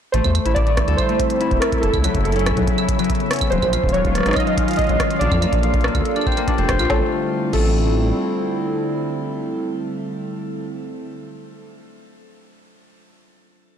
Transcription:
0.12 detuned saw bass A1, analog synth pad D3, harp A3, synth texture E4 E5, synth keys C5, closed hi-hat
0.24 detuned saw bass E2, kick, closed hi-hat, claves
0.30 analog synth pad G3
0.35 closed hi-hat, claves
0.46 detuned saw bass A1, harp E4, analog synth pad E4, closed hi-hat
0.55 synth keys D5, kick, closed hi-hat
0.66 harp A3, analog synth pad C4, closed hi-hat
0.77 kick, cross-stick, closed hi-hat
0.88 detuned saw bass D2, harp A4, closed hi-hat
0.97 synth keys C5, kick, closed hi-hat, claves
1.09 harp A3, closed hi-hat
1.20 kick, closed hi-hat
1.30 closed hi-hat
1.41 harp E4, closed hi-hat
1.51 detuned saw bass E1, kick, closed hi-hat
1.60 harp A3, synth keys A#4, cross-stick, closed hi-hat
1.72 kick, closed hi-hat
1.81 detuned saw bass F#1, analog synth pad C#3, harp E4, synth keys A4, closed hi-hat
1.93 detuned saw bass C#2, kick, closed hi-hat, claves
2.02 analog synth pad F#3, harp F#3, closed hi-hat, claves
2.15 detuned saw bass F#1, kick, closed hi-hat
2.24 synth keys A4, closed hi-hat
2.32 harp C#4, closed hi-hat
2.36 analog synth pad B3, closed hi-hat
2.39 closed hi-hat
2.46 kick, cross-stick, closed hi-hat, claves
2.52 kick
2.57 detuned saw bass B1, harp F#3, kick, closed hi-hat
2.62 kick
2.67 kick, closed hi-hat
2.78 harp E4, closed hi-hat, claves
2.88 kick, closed hi-hat
2.99 harp F#3, closed hi-hat, claves
3.04 closed hi-hat
3.10 kick, closed hi-hat
3.15 closed hi-hat
3.20 closed hi-hat
3.31 harp C#4, cross-stick, closed hi-hat
3.33 closed hi-hat
3.36 closed hi-hat
3.39 closed hi-hat
3.41 kick, closed hi-hat, claves
3.50 detuned saw bass D#1, analog synth pad D#3, harp F#3, synth texture F4 F5, synth keys C5, closed hi-hat
3.62 detuned saw bass A#1, analog synth pad G#3, kick, closed hi-hat, claves
3.73 harp F4, closed hi-hat, claves
3.84 detuned saw bass D#1, kick
3.89 synth keys C#5, closed hi-hat
3.94 harp F#3, closed hi-hat
3.99 analog synth pad C#4
4.05 kick, closed hi-hat
4.15 cross-stick, closed hi-hat
4.18 cross-stick
4.21 cross-stick
4.23 detuned saw bass G#1, cross-stick
4.26 analog synth pad F#3, harp D#4, cross-stick, closed hi-hat
4.29 cross-stick
4.31 cross-stick, closed hi-hat
4.34 synth keys D#5, kick, cross-stick, closed hi-hat, claves
4.40 closed hi-hat
4.47 harp F#3, closed hi-hat
4.58 kick, closed hi-hat
4.68 harp F4, closed hi-hat
4.71 closed hi-hat
4.73 closed hi-hat
4.76 synth keys D#5, kick, closed hi-hat
4.79 closed hi-hat
4.84 closed hi-hat
4.87 detuned saw bass A#1, harp F#3, closed hi-hat
4.89 closed hi-hat
5.00 kick, cross-stick, closed hi-hat
5.11 closed hi-hat
5.19 detuned saw bass A#1, harp D4, synth keys D5, closed hi-hat
5.29 detuned saw bass F2, analog synth pad D4, kick, closed hi-hat, claves
5.37 analog synth pad A4
5.42 harp A#3, closed hi-hat, claves
5.53 detuned saw bass A#1, kick, closed hi-hat
5.63 harp F4, closed hi-hat
5.74 kick, closed hi-hat
5.81 harp A#3, cross-stick, closed hi-hat
5.88 closed hi-hat
5.95 detuned saw bass D2, analog synth pad G4, kick, closed hi-hat, claves
6.05 closed hi-hat
6.16 harp D4, closed hi-hat, claves
6.21 claves
6.26 harp C4, kick, claves
6.32 claves
6.37 harp A#3, closed hi-hat, claves
6.48 harp D4, kick, closed hi-hat
6.58 detuned saw bass F1, harp C4, closed hi-hat
6.69 detuned saw bass F1, harp C5, kick, cross-stick, closed hi-hat
6.79 detuned saw bass A#1, harp F4, closed hi-hat, claves
6.90 detuned saw bass A1, analog synth pad D3, harp A3, synth keys A4, kick, snare
6.96 analog synth pad G3
7.02 analog synth pad C4
7.09 analog synth pad E4
7.53 detuned saw bass A1, harp A3, synth keys A4, kick, crash

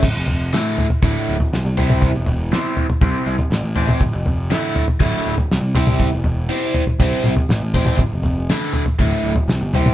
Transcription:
0.03 picked electric bass D1, kick, floor tom, crash
0.15 picked electric bass F1
0.27 picked electric bass F1, floor tom
0.53 overdriven electric guitar A2 D3 A3 E4, snare
0.78 floor tom
0.90 floor tom
1.02 picked electric bass D1, overdriven electric guitar A2 D3 A3 E4, kick, floor tom
1.29 picked electric bass D1
1.40 floor tom
1.53 picked electric bass C2, snare
1.65 picked electric bass C2
1.77 picked electric bass C2, overdriven electric guitar C4 E4 G4 C5, floor tom
1.90 floor tom, mid tom
2.01 kick, floor tom
2.15 picked electric bass E1
2.26 picked electric bass E1, floor tom
2.52 overdriven electric guitar C4 E4 G4 C5, snare
2.77 floor tom
2.90 floor tom
3.01 picked electric bass C2, overdriven electric guitar C4 E4 G4 C5, kick, floor tom
3.26 picked electric bass C2
3.39 floor tom
3.50 picked electric bass A1, snare
3.64 picked electric bass A1
3.76 overdriven electric guitar C4 E4 G4 C5, floor tom
3.89 floor tom, mid tom
4.01 picked electric bass D1, kick, floor tom
4.14 picked electric bass F1
4.26 picked electric bass F1, floor tom
4.50 overdriven electric guitar A2 D3 A3 E4, snare
4.76 floor tom
4.88 floor tom
5.00 picked electric bass D1, overdriven electric guitar A2 D3 A3 E4, kick, floor tom
5.27 picked electric bass D1
5.38 floor tom
5.51 picked electric bass C2, snare
5.61 picked electric bass C2
5.75 picked electric bass C2, overdriven electric guitar C4 E4 G4 C5, floor tom
5.87 floor tom, mid tom
6.00 kick, floor tom
6.13 picked electric bass E1
6.24 picked electric bass E1, floor tom
6.49 overdriven electric guitar C4 E4 G4 C5
6.74 floor tom
6.87 floor tom
7.00 picked electric bass C2, overdriven electric guitar C4 E4 G4 C5, kick, floor tom
7.24 picked electric bass C2, mid tom
7.37 floor tom
7.49 picked electric bass A1, snare, mid tom
7.63 picked electric bass A1
7.74 overdriven electric guitar C4 E4 G4 C5, kick, floor tom, mid tom
7.86 floor tom, mid tom
7.97 picked electric bass D1, kick, floor tom
8.13 picked electric bass F1
8.23 picked electric bass F1, floor tom
8.50 overdriven electric guitar A2 D3 A3 E4, snare
8.73 floor tom
8.86 floor tom
8.99 picked electric bass D1, overdriven electric guitar A2 D3 A3 E4, kick, floor tom
9.24 picked electric bass D1
9.36 floor tom
9.48 picked electric bass C2, snare
9.61 picked electric bass G1
9.74 picked electric bass C2, overdriven electric guitar C4 E4 G4 C5, floor tom
9.86 floor tom, mid tom

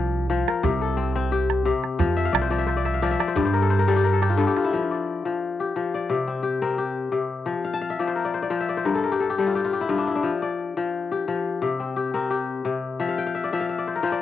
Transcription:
Already playing: upright bass C2, kora F3 D5
0.30 kora F3
0.48 kora A#4, calabash click
0.63 upright bass C2, kora C3, calabash thump, calabash click
0.81 kora A4
0.97 kora C4
1.16 kora C4
1.32 kora G4
1.50 calabash click
1.65 kora C3
1.84 calabash click
1.99 upright bass F2, kora F3, calabash thump, calabash click
2.17 kora E5
2.25 kora F5
2.33 upright bass C2, kora D5, calabash click
2.42 kora C5
2.50 kora F3 D5, calabash click
2.58 kora E5
2.67 kora C5, calabash click
2.76 kora D5
2.85 kora E5, calabash click
2.94 kora F5
3.02 kora F3 D5, calabash click
3.11 kora E5
3.19 kora D5, calabash click
3.28 kora C5
3.36 upright bass G2, kora G2 D5, calabash thump
3.45 kora C5
3.53 kora A#4, calabash click
3.62 kora A4
3.70 kora C5
3.79 kora A#4
3.88 kora G3 A4
3.96 kora G4
4.04 kora A#4
4.13 kora A4
4.22 kora G4, calabash click
4.30 kora F4
4.37 kora G2 A4
4.47 kora G4
4.56 kora F4, calabash click
4.64 kora E4
4.73 kora F3
4.91 kora D5
5.25 kora F3
5.60 kora G4
5.76 kora F3
5.94 kora D5
6.10 kora C3
6.28 kora C4
6.43 kora G4
6.62 kora C4 A#4
6.78 kora G4
7.12 kora C3
7.46 kora F3
7.65 kora F5
7.74 kora A5
7.81 kora F5
7.90 kora E5
7.99 kora F3 D5
8.07 kora C5
8.15 kora A#4
8.25 kora D5
8.34 kora C5
8.42 kora D5
8.50 kora F3 C5
8.60 kora E5
8.69 kora D5
8.77 kora C5
8.85 kora G2 A#4
8.95 kora A4
9.03 kora A#4
9.12 kora G4
9.20 kora A4
9.30 kora G4
9.38 kora G3 A4
9.47 kora F4
9.55 kora G4
9.64 kora F4
9.73 kora G4
9.81 kora E4
9.89 kora G2 F4
9.98 kora D4
10.07 kora E4
10.15 kora D4
10.23 kora F3
10.42 kora D5
10.77 kora F3
11.11 kora G4
11.28 kora F3
11.62 kora C3
11.80 kora C4
11.96 kora G4
12.14 kora C4 A#4
12.30 kora G4
12.65 kora C3
13.00 kora F3 E5
13.08 kora F5
13.18 kora G5
13.27 kora F5
13.35 kora E5
13.44 kora D5
13.53 kora F3 E5
13.60 kora F5
13.69 kora E5
13.78 kora D5
13.88 kora C5
13.96 kora A#4
14.03 kora F3 C5
14.12 kora D5

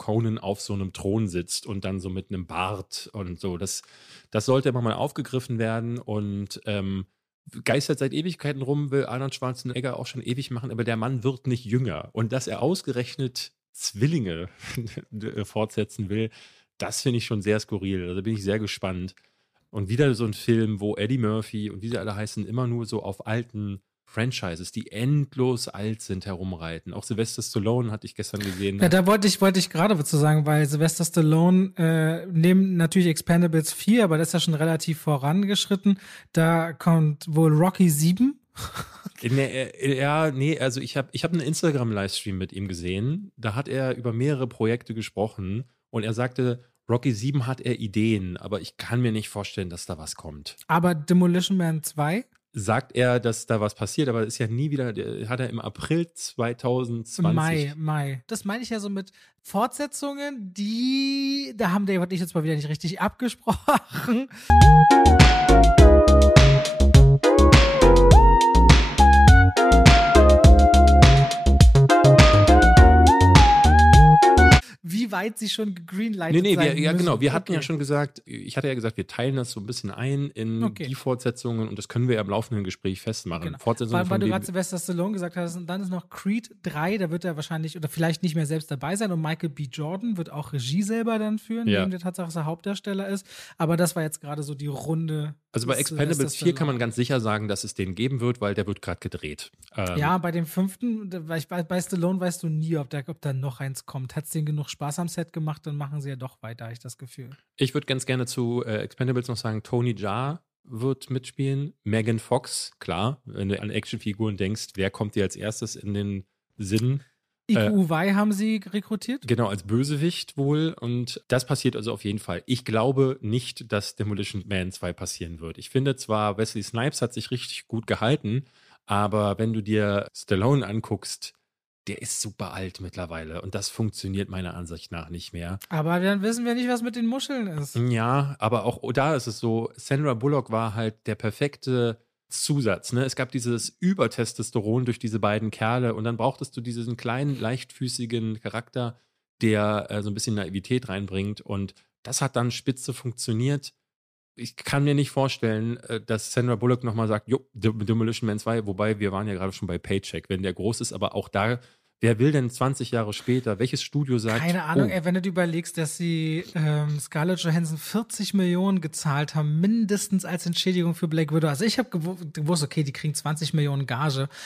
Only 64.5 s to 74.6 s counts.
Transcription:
Already playing: analog synth bass D#2, analog synth lead G#5
64.61 analog synth bass D#3, kick, closed hi-hat
64.90 analog polysynth C#4 F4 F#4 A#4, closed hi-hat
65.05 analog synth bass D#2, analog synth lead F#5, closed hi-hat
65.20 kick, snare, clap, closed hi-hat
65.48 analog synth bass G#1, analog polysynth C#4 F4 F#4 A#4, analog synth lead F5, closed hi-hat
65.64 closed hi-hat
65.78 analog synth bass C#2, analog polysynth D#4 F4 G#4 B4, analog synth lead D#5, kick, closed hi-hat
66.07 analog synth bass C#2, closed hi-hat
66.22 closed hi-hat
66.36 analog synth bass C#3, kick, snare, clap, closed hi-hat
66.65 closed hi-hat
66.80 analog synth bass C#2, closed hi-hat
66.94 analog synth bass C#3, kick, closed hi-hat
67.23 analog polysynth D#4 F4 G#4 B4, analog synth lead C#5, closed hi-hat
67.38 analog synth bass C#2, closed hi-hat
67.52 kick, snare, clap, closed hi-hat
67.81 analog synth bass F#1, analog polysynth C4 F4 G#4 A#4, analog synth lead B4, closed hi-hat
67.96 closed hi-hat
68.11 analog synth lead A#5, kick, closed hi-hat
68.41 closed hi-hat
68.55 analog synth bass A#1, closed hi-hat
68.69 kick, snare, clap, closed hi-hat
68.98 analog synth bass C#2, analog synth lead G#5, closed hi-hat
69.13 closed hi-hat
69.28 analog synth bass F#2, analog synth lead F#5, kick, closed hi-hat
69.56 analog polysynth C4 F4 G#4 A#4, analog synth lead F5, closed hi-hat
69.71 analog synth bass A#1, closed hi-hat
69.86 analog synth lead F5, kick, snare, clap, closed hi-hat
70.15 analog synth bass C#2, analog polysynth D#4 F4 G#4 C5, analog synth lead D#5, closed hi-hat
70.30 closed hi-hat
70.38 analog synth lead E5
70.44 analog synth bass C#2, analog synth lead F5, kick, closed hi-hat
70.59 closed hi-hat
70.73 analog synth bass C#2, closed hi-hat
70.88 closed hi-hat
71.02 analog synth bass C#3, kick, snare, clap, closed hi-hat
71.17 closed hi-hat
71.31 closed hi-hat
71.46 analog synth bass C#2, closed hi-hat
71.61 kick, closed hi-hat
71.75 analog synth bass C#3, closed hi-hat
71.89 analog polysynth D#4 F4 G#4 C5, analog synth lead F5, closed hi-hat
72.04 analog synth bass C#3, analog synth lead D#5, closed hi-hat
72.19 kick, snare, clap, closed hi-hat
72.33 analog synth bass G#2, closed hi-hat
72.47 analog synth bass C#2, analog polysynth D#4 F4 G#4 C5, analog synth lead F#5, closed hi-hat
72.62 analog synth bass A#1, closed hi-hat
72.77 analog synth bass D#2, analog polysynth C#4 F4 F#4 A#4, kick, closed hi-hat
73.07 analog synth lead A#5, closed hi-hat
73.21 analog synth bass F#2, closed hi-hat
73.35 analog synth lead G#5, kick, snare, clap, closed hi-hat
73.64 analog synth bass D#2, analog synth lead G#5, closed hi-hat
73.79 closed hi-hat
73.93 analog synth bass D#3, kick, closed hi-hat
74.22 analog polysynth C#4 F4 F#4 A#4, closed hi-hat
74.37 analog synth bass D#2, analog synth lead F#5, closed hi-hat
74.52 kick, snare, clap, closed hi-hat

